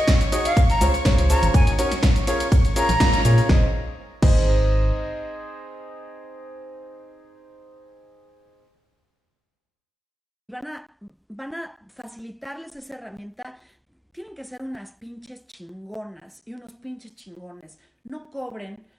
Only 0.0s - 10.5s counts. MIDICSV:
0, 0, Header, 1, 6, 480
1, 0, Start_track
1, 0, Key_signature, -4, "major"
1, 0, Tempo, 487805
1, 1518, Time_signature, 4, 2, 24, 8
1, 10319, End_track
2, 0, Start_track
2, 0, Title_t, "Flute"
2, 0, Program_c, 0, 73
2, 0, Note_on_c, 0, 75, 97
2, 119, Note_off_c, 0, 75, 0
2, 445, Note_on_c, 0, 77, 99
2, 600, Note_off_c, 0, 77, 0
2, 686, Note_on_c, 0, 82, 95
2, 840, Note_off_c, 0, 82, 0
2, 1278, Note_on_c, 0, 82, 98
2, 1442, Note_off_c, 0, 82, 0
2, 1518, Note_on_c, 0, 80, 95
2, 1682, Note_off_c, 0, 80, 0
2, 2718, Note_on_c, 0, 82, 101
2, 3392, Note_off_c, 0, 82, 0
2, 10319, End_track
3, 0, Start_track
3, 0, Title_t, "Violin section"
3, 0, Program_c, 1, 48
3, 0, Note_on_c, 1, 73, 86
3, 0, Note_on_c, 1, 85, 87
3, 3449, Note_off_c, 1, 73, 0
3, 3449, Note_off_c, 1, 85, 0
3, 10319, End_track
4, 0, Start_track
4, 0, Title_t, "Upright piano"
4, 0, Program_c, 2, 0
4, 318, Note_on_c, 2, 63, 90
4, 318, Note_on_c, 2, 66, 81
4, 318, Note_on_c, 2, 68, 83
4, 318, Note_on_c, 2, 73, 82
4, 318, Note_on_c, 2, 75, 98
4, 493, Note_off_c, 2, 63, 0
4, 493, Note_off_c, 2, 66, 0
4, 493, Note_off_c, 2, 68, 0
4, 493, Note_off_c, 2, 73, 0
4, 493, Note_off_c, 2, 75, 0
4, 798, Note_on_c, 2, 61, 86
4, 798, Note_on_c, 2, 65, 78
4, 798, Note_on_c, 2, 68, 77
4, 798, Note_on_c, 2, 72, 78
4, 798, Note_on_c, 2, 73, 94
4, 911, Note_off_c, 2, 61, 0
4, 911, Note_off_c, 2, 65, 0
4, 911, Note_off_c, 2, 68, 0
4, 911, Note_off_c, 2, 72, 0
4, 911, Note_off_c, 2, 73, 0
4, 1038, Note_on_c, 2, 73, 110
4, 1039, Note_on_c, 2, 61, 101
4, 1039, Note_on_c, 2, 65, 95
4, 1039, Note_on_c, 2, 68, 91
4, 1039, Note_on_c, 2, 72, 91
4, 1213, Note_off_c, 2, 61, 0
4, 1213, Note_off_c, 2, 65, 0
4, 1213, Note_off_c, 2, 68, 0
4, 1213, Note_off_c, 2, 72, 0
4, 1213, Note_off_c, 2, 73, 0
4, 1278, Note_on_c, 2, 61, 83
4, 1278, Note_on_c, 2, 65, 77
4, 1278, Note_on_c, 2, 68, 79
4, 1278, Note_on_c, 2, 72, 80
4, 1278, Note_on_c, 2, 73, 90
4, 1491, Note_off_c, 2, 61, 0
4, 1491, Note_off_c, 2, 65, 0
4, 1491, Note_off_c, 2, 68, 0
4, 1491, Note_off_c, 2, 72, 0
4, 1491, Note_off_c, 2, 73, 0
4, 1518, Note_on_c, 2, 61, 76
4, 1518, Note_on_c, 2, 63, 70
4, 1518, Note_on_c, 2, 70, 70
4, 1519, Note_on_c, 2, 66, 70
4, 1519, Note_on_c, 2, 73, 86
4, 1693, Note_off_c, 2, 61, 0
4, 1693, Note_off_c, 2, 63, 0
4, 1693, Note_off_c, 2, 66, 0
4, 1693, Note_off_c, 2, 70, 0
4, 1693, Note_off_c, 2, 73, 0
4, 1757, Note_on_c, 2, 61, 96
4, 1757, Note_on_c, 2, 63, 84
4, 1757, Note_on_c, 2, 73, 104
4, 1758, Note_on_c, 2, 66, 85
4, 1758, Note_on_c, 2, 70, 86
4, 1870, Note_off_c, 2, 61, 0
4, 1870, Note_off_c, 2, 63, 0
4, 1870, Note_off_c, 2, 66, 0
4, 1870, Note_off_c, 2, 73, 0
4, 1871, Note_off_c, 2, 70, 0
4, 2237, Note_on_c, 2, 61, 92
4, 2238, Note_on_c, 2, 65, 83
4, 2238, Note_on_c, 2, 68, 84
4, 2238, Note_on_c, 2, 70, 83
4, 2238, Note_on_c, 2, 73, 103
4, 2412, Note_off_c, 2, 61, 0
4, 2412, Note_off_c, 2, 65, 0
4, 2412, Note_off_c, 2, 68, 0
4, 2412, Note_off_c, 2, 70, 0
4, 2412, Note_off_c, 2, 73, 0
4, 2717, Note_on_c, 2, 61, 85
4, 2717, Note_on_c, 2, 65, 78
4, 2717, Note_on_c, 2, 68, 77
4, 2717, Note_on_c, 2, 70, 77
4, 2717, Note_on_c, 2, 73, 95
4, 2830, Note_off_c, 2, 61, 0
4, 2830, Note_off_c, 2, 65, 0
4, 2830, Note_off_c, 2, 68, 0
4, 2830, Note_off_c, 2, 70, 0
4, 2830, Note_off_c, 2, 73, 0
4, 2957, Note_on_c, 2, 61, 103
4, 2957, Note_on_c, 2, 65, 92
4, 2957, Note_on_c, 2, 68, 91
4, 2957, Note_on_c, 2, 70, 94
4, 2957, Note_on_c, 2, 73, 112
4, 3132, Note_off_c, 2, 61, 0
4, 3132, Note_off_c, 2, 65, 0
4, 3132, Note_off_c, 2, 68, 0
4, 3132, Note_off_c, 2, 70, 0
4, 3132, Note_off_c, 2, 73, 0
4, 3197, Note_on_c, 2, 61, 85
4, 3197, Note_on_c, 2, 65, 76
4, 3197, Note_on_c, 2, 68, 77
4, 3197, Note_on_c, 2, 70, 76
4, 3197, Note_on_c, 2, 73, 91
4, 3410, Note_off_c, 2, 61, 0
4, 3410, Note_off_c, 2, 65, 0
4, 3410, Note_off_c, 2, 68, 0
4, 3410, Note_off_c, 2, 70, 0
4, 3410, Note_off_c, 2, 73, 0
4, 3436, Note_on_c, 2, 63, 80
4, 3436, Note_on_c, 2, 68, 78
4, 3437, Note_on_c, 2, 60, 88
4, 3437, Note_on_c, 2, 72, 81
4, 3437, Note_on_c, 2, 75, 97
4, 3576, Note_off_c, 2, 60, 0
4, 3576, Note_off_c, 2, 63, 0
4, 3576, Note_off_c, 2, 68, 0
4, 3576, Note_off_c, 2, 72, 0
4, 3576, Note_off_c, 2, 75, 0
4, 4157, Note_on_c, 2, 60, 85
4, 4157, Note_on_c, 2, 63, 77
4, 4157, Note_on_c, 2, 68, 80
4, 4157, Note_on_c, 2, 72, 82
4, 4157, Note_on_c, 2, 75, 95
4, 8472, Note_off_c, 2, 60, 0
4, 8472, Note_off_c, 2, 63, 0
4, 8472, Note_off_c, 2, 68, 0
4, 8472, Note_off_c, 2, 72, 0
4, 8472, Note_off_c, 2, 75, 0
4, 10319, End_track
5, 0, Start_track
5, 0, Title_t, "FM bass"
5, 0, Program_c, 3, 39
5, 798, Note_on_c, 3, 37, 99
5, 878, Note_off_c, 3, 37, 0
5, 1038, Note_on_c, 3, 37, 89
5, 1329, Note_off_c, 3, 37, 0
5, 1405, Note_on_c, 3, 32, 99
5, 1476, Note_off_c, 3, 32, 0
5, 1518, Note_on_c, 3, 39, 100
5, 1597, Note_off_c, 3, 39, 0
5, 2845, Note_on_c, 3, 34, 88
5, 2916, Note_off_c, 3, 34, 0
5, 3198, Note_on_c, 3, 46, 103
5, 3354, Note_off_c, 3, 46, 0
5, 3437, Note_on_c, 3, 32, 97
5, 3577, Note_off_c, 3, 32, 0
5, 4157, Note_on_c, 3, 32, 97
5, 4838, Note_off_c, 3, 32, 0
5, 10319, End_track
6, 0, Start_track
6, 0, Title_t, "Drums"
6, 74, Note_on_c, 9, 38, 123
6, 78, Note_on_c, 9, 36, 105
6, 78, Note_on_c, 9, 51, 74
6, 80, Note_on_c, 9, 82, 50
6, 81, Note_off_c, 9, 38, 0
6, 81, Note_on_c, 9, 38, 127
6, 83, Note_on_c, 9, 42, 84
6, 176, Note_off_c, 9, 36, 0
6, 176, Note_off_c, 9, 51, 0
6, 178, Note_off_c, 9, 82, 0
6, 179, Note_off_c, 9, 38, 0
6, 182, Note_off_c, 9, 42, 0
6, 206, Note_on_c, 9, 42, 39
6, 208, Note_on_c, 9, 82, 24
6, 304, Note_off_c, 9, 42, 0
6, 306, Note_off_c, 9, 82, 0
6, 318, Note_on_c, 9, 46, 103
6, 320, Note_on_c, 9, 42, 64
6, 320, Note_on_c, 9, 82, 83
6, 417, Note_off_c, 9, 46, 0
6, 419, Note_off_c, 9, 42, 0
6, 419, Note_off_c, 9, 82, 0
6, 446, Note_on_c, 9, 42, 71
6, 448, Note_on_c, 9, 82, 36
6, 544, Note_off_c, 9, 42, 0
6, 546, Note_off_c, 9, 82, 0
6, 555, Note_on_c, 9, 42, 83
6, 558, Note_on_c, 9, 36, 119
6, 558, Note_on_c, 9, 51, 72
6, 560, Note_on_c, 9, 82, 50
6, 653, Note_off_c, 9, 42, 0
6, 656, Note_off_c, 9, 36, 0
6, 657, Note_off_c, 9, 51, 0
6, 659, Note_off_c, 9, 82, 0
6, 684, Note_on_c, 9, 38, 42
6, 686, Note_on_c, 9, 42, 39
6, 688, Note_on_c, 9, 82, 23
6, 782, Note_off_c, 9, 38, 0
6, 784, Note_off_c, 9, 42, 0
6, 786, Note_off_c, 9, 82, 0
6, 798, Note_on_c, 9, 46, 104
6, 799, Note_on_c, 9, 38, 52
6, 800, Note_on_c, 9, 42, 72
6, 800, Note_on_c, 9, 82, 85
6, 896, Note_off_c, 9, 46, 0
6, 897, Note_off_c, 9, 38, 0
6, 898, Note_off_c, 9, 82, 0
6, 899, Note_off_c, 9, 42, 0
6, 924, Note_on_c, 9, 38, 57
6, 926, Note_on_c, 9, 46, 60
6, 928, Note_on_c, 9, 82, 37
6, 1022, Note_off_c, 9, 38, 0
6, 1024, Note_off_c, 9, 46, 0
6, 1026, Note_off_c, 9, 82, 0
6, 1032, Note_on_c, 9, 38, 108
6, 1034, Note_off_c, 9, 38, 0
6, 1034, Note_on_c, 9, 38, 118
6, 1038, Note_on_c, 9, 36, 103
6, 1038, Note_on_c, 9, 42, 92
6, 1038, Note_on_c, 9, 51, 71
6, 1040, Note_on_c, 9, 82, 49
6, 1133, Note_off_c, 9, 38, 0
6, 1136, Note_off_c, 9, 36, 0
6, 1136, Note_off_c, 9, 42, 0
6, 1136, Note_off_c, 9, 51, 0
6, 1138, Note_off_c, 9, 82, 0
6, 1165, Note_on_c, 9, 42, 55
6, 1167, Note_on_c, 9, 82, 24
6, 1264, Note_off_c, 9, 42, 0
6, 1266, Note_off_c, 9, 82, 0
6, 1271, Note_on_c, 9, 42, 68
6, 1278, Note_on_c, 9, 46, 104
6, 1280, Note_on_c, 9, 38, 46
6, 1280, Note_on_c, 9, 82, 85
6, 1369, Note_off_c, 9, 42, 0
6, 1376, Note_off_c, 9, 46, 0
6, 1378, Note_off_c, 9, 82, 0
6, 1379, Note_off_c, 9, 38, 0
6, 1405, Note_on_c, 9, 42, 69
6, 1407, Note_on_c, 9, 82, 36
6, 1503, Note_off_c, 9, 42, 0
6, 1505, Note_off_c, 9, 82, 0
6, 1512, Note_on_c, 9, 42, 87
6, 1518, Note_on_c, 9, 36, 114
6, 1518, Note_on_c, 9, 51, 69
6, 1520, Note_on_c, 9, 82, 49
6, 1611, Note_off_c, 9, 42, 0
6, 1616, Note_off_c, 9, 36, 0
6, 1617, Note_off_c, 9, 51, 0
6, 1618, Note_off_c, 9, 82, 0
6, 1645, Note_on_c, 9, 42, 57
6, 1647, Note_on_c, 9, 82, 24
6, 1743, Note_off_c, 9, 42, 0
6, 1745, Note_off_c, 9, 82, 0
6, 1758, Note_on_c, 9, 46, 107
6, 1760, Note_on_c, 9, 42, 68
6, 1760, Note_on_c, 9, 82, 82
6, 1856, Note_off_c, 9, 46, 0
6, 1858, Note_off_c, 9, 82, 0
6, 1859, Note_off_c, 9, 42, 0
6, 1881, Note_on_c, 9, 38, 37
6, 1885, Note_on_c, 9, 42, 70
6, 1887, Note_on_c, 9, 82, 35
6, 1980, Note_off_c, 9, 38, 0
6, 1983, Note_off_c, 9, 42, 0
6, 1985, Note_off_c, 9, 82, 0
6, 1994, Note_on_c, 9, 38, 125
6, 1996, Note_off_c, 9, 38, 0
6, 1996, Note_on_c, 9, 38, 114
6, 1998, Note_on_c, 9, 36, 105
6, 1998, Note_on_c, 9, 51, 69
6, 2000, Note_on_c, 9, 82, 48
6, 2003, Note_on_c, 9, 42, 93
6, 2094, Note_off_c, 9, 38, 0
6, 2096, Note_off_c, 9, 36, 0
6, 2096, Note_off_c, 9, 51, 0
6, 2098, Note_off_c, 9, 82, 0
6, 2101, Note_off_c, 9, 42, 0
6, 2125, Note_on_c, 9, 42, 39
6, 2127, Note_on_c, 9, 82, 24
6, 2223, Note_off_c, 9, 42, 0
6, 2225, Note_off_c, 9, 82, 0
6, 2237, Note_on_c, 9, 46, 107
6, 2238, Note_on_c, 9, 42, 73
6, 2239, Note_on_c, 9, 82, 83
6, 2335, Note_off_c, 9, 46, 0
6, 2337, Note_off_c, 9, 42, 0
6, 2337, Note_off_c, 9, 82, 0
6, 2365, Note_on_c, 9, 38, 52
6, 2365, Note_on_c, 9, 42, 71
6, 2367, Note_on_c, 9, 82, 36
6, 2463, Note_off_c, 9, 38, 0
6, 2463, Note_off_c, 9, 42, 0
6, 2465, Note_off_c, 9, 82, 0
6, 2475, Note_on_c, 9, 42, 87
6, 2478, Note_on_c, 9, 36, 115
6, 2478, Note_on_c, 9, 51, 69
6, 2480, Note_on_c, 9, 82, 49
6, 2574, Note_off_c, 9, 42, 0
6, 2576, Note_off_c, 9, 36, 0
6, 2577, Note_off_c, 9, 51, 0
6, 2579, Note_off_c, 9, 82, 0
6, 2605, Note_on_c, 9, 42, 39
6, 2607, Note_on_c, 9, 82, 23
6, 2611, Note_off_c, 9, 42, 0
6, 2611, Note_on_c, 9, 42, 40
6, 2705, Note_off_c, 9, 82, 0
6, 2709, Note_off_c, 9, 42, 0
6, 2717, Note_on_c, 9, 42, 68
6, 2717, Note_on_c, 9, 46, 107
6, 2719, Note_on_c, 9, 82, 82
6, 2815, Note_off_c, 9, 42, 0
6, 2816, Note_off_c, 9, 46, 0
6, 2818, Note_off_c, 9, 82, 0
6, 2841, Note_on_c, 9, 38, 57
6, 2844, Note_on_c, 9, 42, 72
6, 2846, Note_on_c, 9, 82, 36
6, 2940, Note_off_c, 9, 38, 0
6, 2943, Note_off_c, 9, 42, 0
6, 2945, Note_off_c, 9, 82, 0
6, 2954, Note_on_c, 9, 38, 123
6, 2956, Note_on_c, 9, 42, 95
6, 2958, Note_off_c, 9, 38, 0
6, 2958, Note_on_c, 9, 36, 104
6, 2958, Note_on_c, 9, 38, 127
6, 2958, Note_on_c, 9, 51, 67
6, 2960, Note_on_c, 9, 82, 46
6, 3055, Note_off_c, 9, 42, 0
6, 3056, Note_off_c, 9, 36, 0
6, 3056, Note_off_c, 9, 51, 0
6, 3057, Note_off_c, 9, 38, 0
6, 3058, Note_off_c, 9, 82, 0
6, 3084, Note_on_c, 9, 42, 57
6, 3086, Note_on_c, 9, 82, 24
6, 3183, Note_off_c, 9, 42, 0
6, 3185, Note_off_c, 9, 82, 0
6, 3196, Note_on_c, 9, 42, 77
6, 3197, Note_on_c, 9, 46, 104
6, 3199, Note_on_c, 9, 82, 84
6, 3295, Note_off_c, 9, 42, 0
6, 3296, Note_off_c, 9, 46, 0
6, 3298, Note_off_c, 9, 82, 0
6, 3322, Note_on_c, 9, 38, 55
6, 3324, Note_on_c, 9, 46, 61
6, 3326, Note_on_c, 9, 82, 35
6, 3421, Note_off_c, 9, 38, 0
6, 3423, Note_off_c, 9, 46, 0
6, 3425, Note_off_c, 9, 82, 0
6, 3437, Note_on_c, 9, 36, 113
6, 3437, Note_on_c, 9, 38, 88
6, 3536, Note_off_c, 9, 36, 0
6, 3536, Note_off_c, 9, 38, 0
6, 4157, Note_on_c, 9, 36, 114
6, 4157, Note_on_c, 9, 49, 89
6, 4256, Note_off_c, 9, 36, 0
6, 4256, Note_off_c, 9, 49, 0
6, 10319, End_track
0, 0, End_of_file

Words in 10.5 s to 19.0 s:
van a, van a facilitarles esa herramienta, tienen que ser unas pinches chingonas y unos pinches chingones. No cobren